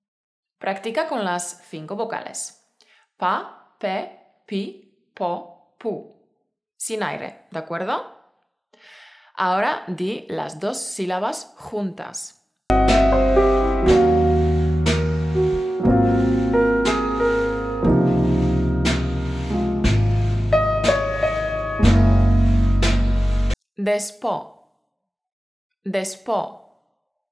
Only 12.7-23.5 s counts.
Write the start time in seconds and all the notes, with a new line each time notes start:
Already playing: G1 F#3 B3 C4 D4 E4 F#4 D#5 F#5
12.88 E5, brush sweep, snare, hi-hat pedal
13.12 C5
13.36 G4
13.61 E4
13.82 D#2 F#3 A#3
13.87 C#4 F#4, brush sweep, snare
13.93 F5
14.86 A#4, brush sweep, snare, hi-hat pedal
15.35 F#4
15.52 muted upright bass stroke
15.80 F#3 A#3
15.85 G#1 C4, brush sweep
15.91 F4
16.53 A#4
16.85 G#4, brush sweep, snare, hi-hat pedal
17.20 A#4
17.83 C#2 C3 F3 A#3, brush sweep
17.87 D#4
18.85 brush sweep, snare, hi-hat pedal
19.50 G#3 F4
19.84 G#1, brush sweep, snare
20.53 D#5
20.84 brush sweep, snare, hi-hat pedal
20.88 C#5
21.23 D#5
21.79 F#1 G#3
21.83 A#3 C#4, brush sweep, snare
21.90 E4
22.82 brush sweep, snare, hi-hat pedal
23.50 snare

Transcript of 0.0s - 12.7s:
Practica con las cinco vocales. Pa, pe, pi, po, pu. Sin aire, ¿de acuerdo? Ahora di las dos sílabas juntas.